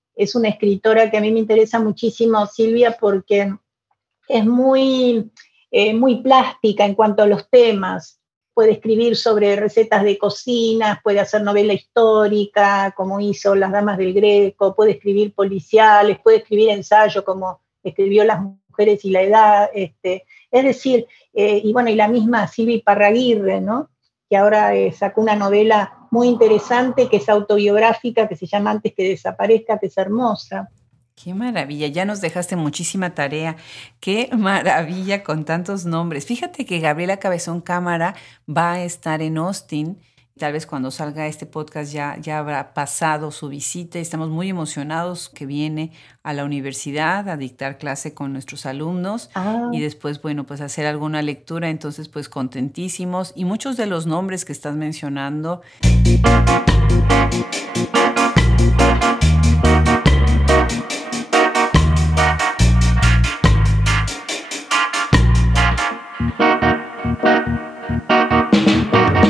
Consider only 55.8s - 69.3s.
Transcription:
<<
  \new Staff \with { instrumentName = "Clean electric guitar" } { \time 4/4 \key bes \minor \tempo 4 = 71 r8 <bes des' f'>16 <bes des' f'>16 r8 <bes des' f'>16 r8. <bes des' f'>16 <bes des' f'>16 r8 <bes des' f'>16 <bes des' f'>16 | r8 <bes ees' ges'>16 <bes ees' ges'>16 r8 <bes ees' ges'>16 r8. <bes ees' ges'>16 <bes ees' ges'>16 r8 <bes ees' ges'>16 <bes ees' ges'>16 | r8 <bes des' f'>16 <bes des' f'>16 r8 <bes des' f'>16 r8. <bes des' f'>16 <bes des' f'>16 r8 <bes des' f'>16 <bes des' f'>16 | r8 <bes ees' ges'>16 <bes ees' ges'>16 r8 <bes ees' ges'>16 r8. <bes ees' ges'>16 <bes ees' ges'>16 r8 <bes ees' ges'>16 <bes ees' ges'>16 | }
  \new Staff \with { instrumentName = "Tonewheel organ" } { \time 4/4 \key bes \minor r8 <bes des' f'>8 r8 <bes des' f'>8 r8 <bes des' f'>8 r8 <bes des' f'>8 | r8 <bes ees' ges'>8 r8 <bes ees' ges'>8 r8 <bes ees' ges'>8 r8 <bes ees' ges'>8 | r8 <bes des' f'>8 r8 <bes des' f'>8 r8 <bes des' f'>8 r8 <bes des' f'>8 | r8 <bes ees' ges'>8 r8 <bes ees' ges'>8 r8 <bes ees' ges'>8 r8 <bes ees' ges'>8 | }
  \new Staff \with { instrumentName = "Tonewheel organ" } { \clef bass \time 4/4 \key bes \minor r16 <bes, f>16 r16 <bes, f>16 r16 <bes, f>16 r16 <bes, f>16 r16 <bes, f>16 r8. <bes, f>16 r8 | r16 <ees, bes,>16 r16 <ees, bes,>16 r16 <ees, bes,>16 r16 <ees, bes,>16 r16 <ees, bes,>16 r16 <ees, bes,>16 r16 <ees, bes,>16 r16 <ees, bes,>16 | r16 <bes, f>16 r16 <bes, f>16 r16 <bes, f>16 r16 <bes, f>16 r16 <bes, f>16 r8. <bes, f>16 r8 | r16 <ees, bes,>16 r16 <ees, bes,>16 r16 <ees, bes,>16 r16 <ees, bes,>16 r16 <ees, bes,>16 r16 <ees, bes,>16 r16 <ees, bes,>16 r16 <ees, bes,>16 | }
  \new Staff \with { instrumentName = "Fingered electric bass" } { \clef bass \time 4/4 \key bes \minor bes,,8 bes,,16 r16 aes,,8. r4 r16 bes,,8. r16 | ees,8 ees,16 r16 des,8. r4 r16 ees,8. r16 | bes,,8 bes,,16 r16 aes,,8. r4 r16 bes,,8. r16 | r1 | }
  \new DrumStaff \with { instrumentName = "Drums" } \drummode { \time 4/4 hh16 hh16 hh16 hh16 <hh bd ss>16 hh16 hh16 hh16 hh16 hh16 hh16 hh16 <hh bd ss>16 hh16 hh16 hh16 | hh16 hh16 hh16 hh16 <hh bd ss>16 hh16 hh16 hh16 hh16 hh16 hh16 hh16 <hh bd ss>16 hh16 hh16 hh16 | hh16 hh16 hh16 hh16 <hh bd ss>16 hh16 hh16 hh16 hh16 hh16 hh16 hh16 <hh bd ss>16 hh16 hh16 hh16 | r4 r4 r4 \tuplet 3/2 { sn16 sn16 r16 toml16 tomfh16 sn16 } | }
>>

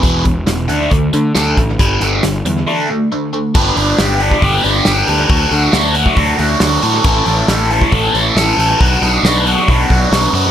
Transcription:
<<
  \new Staff \with { instrumentName = "Overdriven electric guitar" } { \time 4/4 \key g \lydian \tempo 4 = 137 <e, b, e>8 <e, b,>8 <e, b,>8 <d a d'>8 <d a>8 <d a>8 <d a d'>8 <d a>8 | <g, d g>8 <g, d g>8 <g, d>8 <g, d>8 <d a d'>8 <d a>8 <d a>8 <d a>8 | <g, d g b d' g'>8 <g, d g b d' g'>8 <g, d g b d' g'>8 <g, d g b d' g'>8 <g, d g b d' g'>8 <g, d g b d' g'>8 <g, d g b d' g'>8 <g, d g b d' g'>8 | <d fis a d' fis'>8 <d fis a d' fis'>8 <d fis a d' fis'>8 <d fis a d' fis'>8 <d fis a d' fis'>8 <d fis a d' fis'>8 <d fis a d' fis'>8 <d fis a d' fis'>8 |
<a, e a cis' a'>8 <a, e a cis' a'>8 <a, e a cis' a'>8 <a, e a cis' a'>8 <a, e a cis' a'>8 <a, e a cis' a'>8 <a, e a cis' a'>8 <a, e a cis' a'>8 | <b, fis b d' fis'>8 <b, fis b d' fis'>8 <b, fis b d' fis'>8 <b, fis b d' fis'>8 <b, fis b d' fis'>8 <b, fis b d' fis'>8 <b, fis b d' fis'>8 <b, fis b d' fis'>8 | }
  \new Staff \with { instrumentName = "Picked electric bass" } { \clef bass \time 4/4 \key g \lydian e,,8 e,,8 e,,8 d,8 d,8 d8 d,8 a,,8 | g,,8 g,,8 g,,8 e,8 r2 | g,,8 g,,8 g,,4 g,,8 g,,8 g,,8 d,8 | d,8 d,8 d,4 d,8 d,8 d,8 a,8 |
a,,8 a,,8 a,,4 a,,8 a,,8 a,,8 a,,8 | b,,8 b,,8 b,,4 b,,8 b,,8 b,,8 fis,8 | }
  \new DrumStaff \with { instrumentName = "Drums" } \drummode { \time 4/4 <hh bd>8 <hh bd>8 <hh sn>8 hh8 <hh bd>8 hh8 <hh sn>8 <hh bd>8 | <hh bd>8 hh8 <hh sn>8 hh8 r4 r4 | <cymc bd>8 hho8 <hho sn>8 hho16 bd16 <hho bd>8 hho8 <hho sn>8 hho8 | <hho bd>8 hho8 <hho sn>8 hho16 bd16 <hho bd>8 hho8 <hho sn>8 hho8 |
<cymc bd>8 hho8 <hho sn>8 hho16 bd16 <hho bd>8 hho8 <hho sn>8 hho8 | <hho bd>8 hho8 <hho sn>8 hho8 <hho bd>8 <hho bd>8 <hho sn>8 hho8 | }
>>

